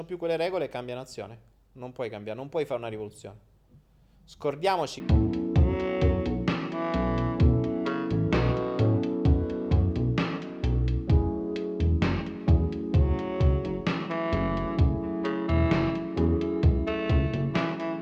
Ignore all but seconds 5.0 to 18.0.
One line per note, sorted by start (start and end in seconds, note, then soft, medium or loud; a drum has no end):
5.00 5.09 F#3 loud
5.00 5.09 B3 medium
5.00 5.10 C#4 medium
5.00 5.10 E4 medium
5.00 5.10 A4 loud
5.09 5.26 A2 loud
5.09 5.35 F#3 medium
5.09 5.35 B3 medium
5.09 5.35 C#4 medium
5.09 5.36 E4 medium
5.09 5.36 A4 medium
5.09 kick loud
5.09 closed hi-hat medium
5.33 closed hi-hat medium
5.55 5.72 F#2 loud
5.55 6.48 F#3 loud
5.55 kick loud
5.55 closed hi-hat medium
5.80 closed hi-hat soft
6.01 6.19 F#2 medium
6.01 kick medium
6.01 closed hi-hat medium
6.26 6.41 B1 medium
6.26 closed hi-hat medium
6.48 snare loud
6.48 closed hi-hat medium
6.72 7.40 E3 loud
6.72 closed hi-hat soft
6.93 7.27 B1 medium
6.93 7.35 F#3 medium
6.93 7.35 B3 medium
6.93 7.35 C#4 medium
6.93 7.35 E4 medium
6.93 7.35 A4 loud
6.93 closed hi-hat medium
7.18 closed hi-hat medium
7.39 7.57 B1 loud
7.39 8.73 F#3 medium
7.39 8.73 B3 medium
7.39 8.74 C#4 medium
7.39 8.74 E4 medium
7.39 8.74 A4 medium
7.39 kick loud
7.39 closed hi-hat medium
7.64 closed hi-hat soft
7.86 8.06 C#3 medium
7.86 closed hi-hat medium
8.10 8.26 A1 medium
8.10 closed hi-hat soft
8.32 8.49 B1 medium
8.32 9.03 B2 loud
8.32 snare loud
8.32 closed hi-hat medium
8.57 closed hi-hat soft
8.77 8.96 A2 loud
8.77 11.04 F#3 medium
8.77 11.04 B3 medium
8.77 11.04 C#4 medium
8.77 11.05 E4 medium
8.77 11.05 A4 medium
8.77 closed hi-hat medium
9.03 closed hi-hat medium
9.25 9.42 F#2 medium
9.25 kick loud
9.25 closed hi-hat medium
9.49 closed hi-hat soft
9.71 9.88 F#2 medium
9.71 kick medium
9.71 closed hi-hat medium
9.95 10.11 B1 medium
9.95 closed hi-hat medium
10.18 snare loud
10.18 closed hi-hat medium
10.42 closed hi-hat soft
10.63 10.96 B1 medium
10.63 closed hi-hat medium
10.88 closed hi-hat medium
11.08 11.26 F#1 loud
11.08 12.42 F#3 loud
11.08 12.42 A3 medium
11.08 12.43 C#4 medium
11.08 12.43 E4 medium
11.08 12.43 G#4 loud
11.08 kick loud
11.08 closed hi-hat medium
11.56 closed hi-hat medium
11.80 11.95 E1 medium
11.80 closed hi-hat soft
12.02 12.18 F#1 medium
12.02 snare loud
12.02 closed hi-hat medium
12.26 closed hi-hat soft
12.47 12.65 E2 loud
12.47 12.73 F#3 medium
12.47 12.73 A3 medium
12.47 12.73 C#4 medium
12.47 12.74 E4 medium
12.47 12.74 G#4 medium
12.47 kick loud
12.47 closed hi-hat medium
12.72 closed hi-hat soft
12.93 13.11 C#2 medium
12.93 13.86 F#3 loud
12.93 kick loud
12.93 closed hi-hat medium
13.19 closed hi-hat soft
13.40 13.57 C#2 medium
13.40 kick medium
13.40 closed hi-hat medium
13.64 13.80 F#1 medium
13.64 closed hi-hat soft
13.87 snare loud
13.87 closed hi-hat medium
14.10 14.79 E3 loud
14.10 closed hi-hat soft
14.32 14.65 F#1 medium
14.32 14.73 F#3 medium
14.32 14.73 A3 medium
14.32 14.73 C#4 medium
14.32 14.74 E4 medium
14.32 14.74 G#4 loud
14.32 closed hi-hat medium
14.57 closed hi-hat soft
14.77 14.96 F#1 loud
14.77 16.11 F#3 medium
14.77 16.12 A3 medium
14.77 16.12 C#4 medium
14.77 16.12 E4 medium
14.77 16.13 G#4 medium
14.77 kick loud
14.77 closed hi-hat medium
15.25 15.44 C#3 medium
15.25 closed hi-hat medium
15.48 15.64 E1 medium
15.48 16.04 E3 loud
15.48 closed hi-hat soft
15.71 15.88 F#1 medium
15.71 snare loud
15.71 closed hi-hat medium
15.95 closed hi-hat soft
16.16 16.34 E2 loud
16.16 18.02 F#3 medium
16.16 18.02 A3 medium
16.16 18.02 C#4 medium
16.16 18.02 E4 medium
16.16 18.02 G#4 medium
16.16 closed hi-hat medium
16.41 closed hi-hat medium
16.63 16.80 C#2 loud
16.63 kick loud
16.63 closed hi-hat medium
16.87 17.42 A3 loud
16.87 closed hi-hat soft
17.10 17.26 C#2 medium
17.10 kick medium
17.10 closed hi-hat medium
17.34 17.49 F#1 medium
17.34 closed hi-hat soft
17.55 17.71 E3 medium
17.55 snare loud
17.55 closed hi-hat medium
17.79 17.94 E3 medium
17.79 closed hi-hat soft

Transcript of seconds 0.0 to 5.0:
più quelle regole cambia nazione. Non puoi cambiare, non puoi fare una rivoluzione. Scordiamoci